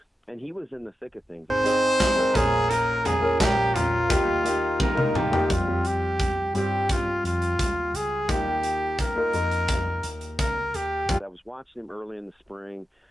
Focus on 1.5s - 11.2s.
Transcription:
1.50 2.31 G#1 loud
1.50 1.65 G#2 medium
1.50 2.38 G#2 medium
1.50 1.65 D#3 medium
1.50 1.65 G#3 medium
1.50 1.64 C4 medium
1.50 1.63 D#4 medium
1.50 1.65 D#4 medium
1.50 1.62 G#4 medium
1.50 1.65 G#4 medium
1.50 2.37 C5 loud
1.50 2.38 D#5 medium
1.63 1.97 G#3 soft
1.63 2.08 C4 medium
1.63 1.98 C4 soft
1.63 2.00 D#4 medium
1.63 2.09 D#4 medium
1.63 1.99 G#4 medium
1.63 2.09 G#4 medium
1.63 2.09 C5 medium
1.63 closed hi-hat medium
1.98 2.34 G#3 medium
1.98 2.35 C4 medium
1.98 2.35 D#4 medium
1.98 2.33 G#4 medium
1.98 kick medium
1.98 snare loud
1.98 clap medium
1.98 closed hi-hat medium
2.16 2.34 C4 medium
2.16 2.34 D#4 medium
2.16 2.35 G#4 medium
2.16 2.34 A#4 medium
2.33 3.36 A#1 medium
2.33 3.36 A#2 medium
2.33 3.07 A#3 medium
2.33 3.07 C#4 medium
2.33 2.69 C#4 soft
2.33 2.69 F4 medium
2.33 3.08 F4 medium
2.33 2.71 G#4 medium
2.33 2.69 A#4 medium
2.33 3.08 A#4 medium
2.33 kick loud
2.33 closed hi-hat medium
2.33 floor tom medium
2.69 3.05 A#2 medium
2.69 3.05 F3 medium
2.69 3.05 C#4 medium
2.69 3.04 F4 medium
2.69 3.07 A#4 medium
2.69 3.03 A#4 medium
2.69 closed hi-hat medium
3.04 3.39 C#4 soft
3.04 3.40 F4 soft
3.04 3.40 G#4 medium
3.04 3.40 A#4 medium
3.04 closed hi-hat medium
3.04 floor tom medium
3.21 4.08 A#3 medium
3.21 4.10 C#4 medium
3.21 4.09 F4 medium
3.21 4.10 A#4 medium
3.39 4.06 A#1 medium
3.39 3.75 F3 medium
3.39 3.75 C#4 medium
3.39 3.74 F4 medium
3.39 3.76 G4 medium
3.39 3.72 A#4 medium
3.39 kick medium
3.39 snare medium
3.39 clap medium
3.39 closed hi-hat medium
3.74 4.10 C#4 soft
3.74 4.80 F4 medium
3.74 4.10 F4 soft
3.74 4.09 A#4 medium
3.74 closed hi-hat medium
3.74 floor tom medium
4.09 4.76 D#2 loud
4.09 4.45 D#3 medium
4.09 5.11 D#3 medium
4.09 4.45 G3 medium
4.09 4.39 A#3 medium
4.09 4.45 A#3 medium
4.09 4.39 D#4 medium
4.09 4.44 D#4 medium
4.09 4.39 F4 medium
4.09 4.43 F4 medium
4.09 4.40 G4 medium
4.09 kick loud
4.09 closed hi-hat medium
4.44 4.88 A#3 medium
4.44 4.79 A#3 soft
4.44 4.88 D#4 medium
4.44 4.80 D#4 soft
4.44 4.79 F4 medium
4.44 4.89 F4 medium
4.44 4.89 G4 medium
4.44 closed hi-hat medium
4.79 5.15 G3 medium
4.79 5.15 A#3 medium
4.79 5.15 D#4 medium
4.79 5.13 F4 medium
4.79 5.18 A#4 medium
4.79 kick loud
4.79 high tom medium
4.95 5.25 A#3 medium
4.95 5.26 D#4 medium
4.95 5.26 F4 medium
4.95 5.26 A#4 medium
4.95 mid tom medium
5.14 5.47 D#2 medium
5.14 5.51 A#3 soft
5.14 5.50 D#4 soft
5.14 5.50 F4 medium
5.14 5.53 G4 medium
5.14 mid tom medium
5.31 5.46 A#3 medium
5.31 5.46 D#4 medium
5.31 5.47 F4 medium
5.31 5.47 G4 medium
5.31 floor tom medium
5.49 6.51 F2 medium
5.49 5.64 G3 medium
5.49 5.65 C4 medium
5.49 5.65 F4 medium
5.49 5.88 F4 medium
5.49 5.65 G4 medium
5.49 kick medium
5.49 closed hi-hat medium
5.67 6.40 G3 medium
5.67 6.40 C4 soft
5.67 6.41 F4 soft
5.67 6.41 G4 medium
5.85 6.55 G4 medium
5.85 closed hi-hat medium
6.20 kick medium
6.20 closed hi-hat medium
6.54 7.20 G2 medium
6.54 7.71 G3 medium
6.54 7.71 C4 medium
6.54 7.71 F4 medium
6.54 6.93 G4 medium
6.54 7.72 G4 medium
6.54 closed hi-hat medium
6.89 7.26 F4 medium
6.89 kick medium
6.89 closed hi-hat medium
7.24 7.57 F2 medium
7.24 7.97 F4 medium
7.24 closed hi-hat medium
7.42 closed hi-hat soft
7.59 7.92 D#2 medium
7.59 kick medium
7.59 closed hi-hat medium
7.94 8.27 C#2 medium
7.94 8.31 G#4 medium
7.94 closed hi-hat medium
8.28 9.30 D#2 medium
8.28 9.30 D#3 medium
8.28 9.01 A#3 medium
8.28 9.02 D#4 medium
8.28 9.02 F4 soft
8.28 9.00 G4 medium
8.28 9.03 G4 medium
8.28 kick medium
8.28 closed hi-hat medium
8.63 closed hi-hat medium
8.99 10.09 A#4 medium
8.99 kick medium
8.99 closed hi-hat medium
9.15 9.31 A#3 medium
9.15 9.31 D#4 medium
9.15 9.32 F4 medium
9.15 9.32 A#4 medium
9.33 10.00 F2 medium
9.33 10.50 A#3 medium
9.33 10.50 D#4 medium
9.33 10.50 F4 medium
9.33 10.51 A#4 medium
9.33 closed hi-hat soft
9.51 closed hi-hat soft
9.68 kick loud
9.68 closed hi-hat medium
10.03 10.37 D#2 medium
10.03 closed hi-hat medium
10.21 closed hi-hat soft
10.39 10.72 C#2 medium
10.39 10.77 A#4 medium
10.39 kick medium
10.39 closed hi-hat medium
10.74 11.07 D#2 medium
10.74 11.12 G4 medium
10.74 closed hi-hat medium
11.09 11.20 F2 medium
11.09 11.20 G3 medium
11.09 11.20 C4 medium
11.09 11.20 F4 medium
11.09 11.20 G4 medium
11.09 kick medium
11.09 closed hi-hat medium

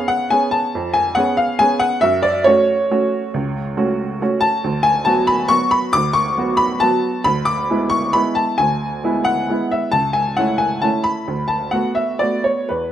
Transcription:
0.00 0.27 B3 soft
0.00 0.27 C#4 soft
0.00 0.27 G#4 soft
0.08 0.30 F#5 medium
0.30 0.70 B3 soft
0.30 0.71 C#4 soft
0.30 0.71 G#4 soft
0.30 0.52 G#5 medium
0.51 0.94 A5 medium
0.75 1.16 F2 medium
0.94 1.16 G#5 medium
1.15 1.56 B3 soft
1.15 1.56 C#4 soft
1.15 1.57 G#4 soft
1.15 1.37 F#5 medium
1.37 1.59 F5 medium
1.59 1.99 B3 soft
1.59 1.99 C#4 soft
1.59 1.99 G#4 medium
1.59 1.81 G#5 loud
1.79 2.02 F#5 medium
2.01 2.44 F#2 medium
2.01 2.23 E5 medium
2.23 2.45 D5 medium
2.44 2.86 A3 soft
2.44 2.86 C#4 soft
2.44 2.86 F#4 medium
2.44 3.97 C#5 medium
2.91 3.30 A3 soft
2.91 3.30 C#4 soft
2.91 3.30 F#4 medium
3.34 3.75 C#2 medium
3.77 4.17 A3 soft
3.77 4.17 C#4 soft
3.77 4.17 F#4 medium
4.21 4.60 A3 soft
4.21 4.60 C#4 soft
4.21 4.60 F#4 soft
4.41 4.84 A5 medium
4.64 5.05 D2 medium
4.83 5.05 G#5 medium
5.05 5.46 F#3 soft
5.05 5.46 B3 soft
5.05 5.46 F#4 medium
5.05 5.27 A5 medium
5.27 5.49 B5 loud
5.49 5.89 F#3 soft
5.49 5.89 B3 soft
5.49 5.89 F#4 soft
5.49 5.71 C#6 loud
5.71 5.93 B5 medium
5.93 6.36 D2 medium
5.93 6.15 D6 loud
6.13 6.59 C#6 loud
6.38 6.79 F#3 soft
6.38 6.79 B3 soft
6.38 6.79 F#4 soft
6.57 6.81 B5 loud
6.80 7.22 F#3 soft
6.80 7.22 B3 soft
6.80 7.23 F#4 soft
6.80 7.25 A5 loud
7.24 7.68 D2 medium
7.24 7.47 B5 loud
7.45 7.91 D6 medium
7.70 8.11 G#3 soft
7.70 8.11 B3 soft
7.70 8.11 E4 soft
7.90 8.13 C#6 loud
8.13 8.55 G#3 soft
8.13 8.55 B3 soft
8.13 8.55 E4 soft
8.13 8.36 B5 medium
8.35 8.58 A5 medium
8.58 9.03 D2 medium
8.58 9.26 G#5 medium
9.04 9.46 G#3 soft
9.04 9.46 B3 soft
9.04 9.46 E4 soft
9.25 9.71 F#5 medium
9.49 9.89 G#3 soft
9.49 9.90 B3 soft
9.49 9.90 E4 soft
9.71 9.93 E5 medium
9.92 10.35 C#2 medium
9.92 10.14 A5 medium
10.13 10.36 G#5 medium
10.37 10.79 A3 soft
10.37 10.80 C#4 soft
10.37 10.80 E4 soft
10.37 10.60 F#5 medium
10.58 10.82 G#5 medium
10.82 11.23 A3 soft
10.82 11.23 C#4 soft
10.82 11.24 E4 soft
10.82 11.05 A5 medium
11.04 11.48 B5 medium
11.28 11.71 D2 soft
11.48 11.71 A5 medium
11.71 12.16 A3 soft
11.71 12.16 B3 soft
11.71 12.17 F#4 soft
11.71 11.95 F#5 medium
11.95 12.19 E5 medium
12.19 12.64 A3 soft
12.19 12.65 B3 soft
12.19 12.65 F#4 soft
12.19 12.44 D5 medium
12.44 12.68 C#5 medium
12.69 12.92 E2 soft
12.69 12.92 B4 medium

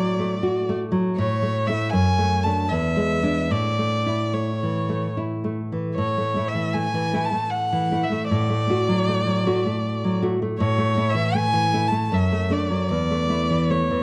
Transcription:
0.00 1.13 A2 soft
0.00 0.34 F#3 soft
0.00 0.75 D5 medium
0.19 0.58 A3 soft
0.43 0.82 F#4 soft
0.69 1.08 A3 soft
0.92 1.17 F#3 soft
1.17 1.90 A2 medium
1.17 1.69 C#5 medium
1.42 1.68 A3 soft
1.67 1.91 A3 soft
1.67 1.91 E4 soft
1.67 1.91 E5 medium
1.92 2.68 F#2 medium
1.92 2.45 G#5 medium
2.18 2.44 A3 soft
2.44 2.68 A3 soft
2.44 2.69 D4 soft
2.44 2.71 A5 medium
2.69 3.49 E2 soft
2.69 3.53 E5 medium
2.97 3.22 G#3 soft
3.23 3.47 G#3 soft
3.23 3.47 D4 soft
3.51 5.94 A2 soft
3.51 4.35 D5 medium
3.79 4.22 A3 soft
4.06 4.51 E4 soft
4.33 4.78 A3 soft
4.33 5.17 C#5 soft
4.63 5.07 E3 soft
4.89 5.33 A3 soft
5.17 5.60 E4 soft
5.44 5.87 A3 soft
5.72 5.98 E3 soft
5.96 8.27 A2 soft
5.96 6.49 C#5 medium
6.18 6.35 A3 soft
6.36 6.54 A3 soft
6.36 6.54 E4 soft
6.48 6.75 E5 soft
6.55 6.86 E3 soft
6.74 7.06 A3 soft
6.74 7.26 G#5 medium
6.94 7.25 E3 soft
7.13 7.31 A3 soft
7.13 7.31 E4 soft
7.25 7.52 A5 medium
7.33 7.91 A3 soft
7.50 8.05 F#5 medium
7.72 8.04 E3 soft
7.92 8.09 A3 soft
7.92 8.10 E4 soft
8.04 8.29 E5 soft
8.11 8.31 A3 soft
8.30 10.56 A2 soft
8.30 10.18 D5 medium
8.50 8.68 A3 soft
8.69 8.87 A3 soft
8.69 8.88 F#4 soft
8.89 9.20 F#3 soft
9.08 9.40 A3 soft
9.26 9.58 F#3 soft
9.46 9.64 A3 soft
9.46 9.64 F#4 soft
9.66 10.22 A3 soft
10.04 10.34 F#3 soft
10.22 10.40 A3 soft
10.22 10.39 F#4 soft
10.42 10.60 A3 soft
10.59 12.08 A2 medium
10.59 11.11 C#5 medium
10.78 10.96 A3 soft
10.97 11.14 A3 soft
10.97 11.14 E4 soft
11.10 11.37 E5 medium
11.15 11.46 E3 soft
11.35 11.65 A3 soft
11.35 11.89 G#5 medium
11.53 11.84 E3 soft
11.73 11.91 A3 soft
11.73 11.91 E4 soft
11.88 12.15 A5 medium
11.92 12.11 A3 soft
12.12 12.88 F#2 medium
12.12 12.54 E5 medium
12.32 12.49 A3 soft
12.50 12.68 A3 soft
12.50 12.68 D4 soft
12.50 12.90 D5 medium
12.70 12.90 F#3 soft
12.91 14.02 E2 soft
12.91 13.72 D5 medium
13.11 13.28 A3 soft
13.29 13.47 A3 soft
13.29 13.48 E4 soft
13.51 13.82 E3 soft
13.70 14.01 A3 soft
13.70 14.02 C#5 soft
13.91 14.02 E3 soft

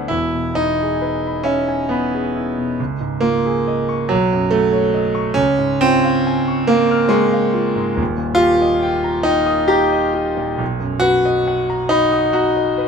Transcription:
0.00 0.11 D2 medium
0.00 0.12 A2 soft
0.00 0.12 B3 medium
0.00 0.12 D4 medium
0.00 0.08 E4 soft
0.00 0.11 A4 soft
0.00 0.12 C5 soft
0.00 0.12 F#5 soft
0.08 2.76 E1 soft
0.08 2.76 E2 soft
0.08 0.55 E4 medium
0.34 0.70 B2 soft
0.55 1.46 D#4 loud
0.55 0.93 E4 soft
0.83 1.17 G#4 soft
1.02 1.37 B4 soft
1.27 1.61 B5 soft
1.43 1.89 C#4 loud
1.43 1.81 E5 medium
1.68 2.04 G#5 soft
1.89 2.78 B3 medium
1.89 2.26 B5 soft
2.14 2.49 G#4 soft
2.35 2.71 E4 soft
2.58 2.79 B2 soft
2.80 4.08 C#2 medium
3.00 3.37 G#2 soft
3.20 4.10 A#3 loud
3.20 3.58 F4 soft
3.46 3.81 G#4 medium
3.68 4.02 D#5 medium
3.89 4.11 C#6 medium
4.09 5.35 B1 medium
4.09 4.52 F#3 loud
4.33 4.67 F#2 medium
4.51 5.38 A3 loud
4.51 4.87 F#4 soft
4.72 5.08 C#5 medium
4.94 5.29 D#5 soft
5.15 5.38 C#6 medium
5.34 7.95 C#2 medium
5.34 5.81 C#4 loud
5.59 5.95 G#2 soft
5.81 6.70 C4 loud
5.81 6.18 F4 medium
6.04 6.40 F5 medium
6.27 6.62 G#5 medium
6.48 6.84 C#6 medium
6.67 7.13 A#3 loud
6.67 7.05 F5 medium
6.91 7.26 F6 medium
7.09 7.97 G#3 loud
7.09 7.47 C#6 medium
7.32 7.68 F5 medium
7.53 7.90 F4 medium
7.75 7.99 G#2 soft
7.96 10.55 D#1 medium
7.96 10.55 D#2 medium
8.18 8.55 A#2 soft
8.35 9.26 F4 loud
8.35 8.75 G4 medium
8.62 8.98 D#5 medium
8.83 9.20 G5 medium
9.04 9.41 A#5 medium
9.23 9.70 D#4 loud
9.23 9.63 G5 medium
9.46 9.84 D#6 medium
9.68 10.13 G4 loud
9.68 10.06 A#5 medium
9.92 10.29 D#5 medium
10.14 10.51 G4 medium
10.37 10.60 A#2 soft
10.58 12.88 B1 medium
10.80 11.16 F#2 soft
11.00 11.89 F#4 loud
11.00 11.38 B4 medium
11.25 11.60 D#5 medium
11.48 11.83 F#5 medium
11.70 12.05 A#5 medium
11.89 12.34 D#4 loud
11.89 12.26 B5 medium
12.12 12.48 D#6 medium
12.33 12.88 F#4 medium
12.33 12.70 A#5 medium
12.57 12.88 D#5 soft
12.78 12.88 B4 medium

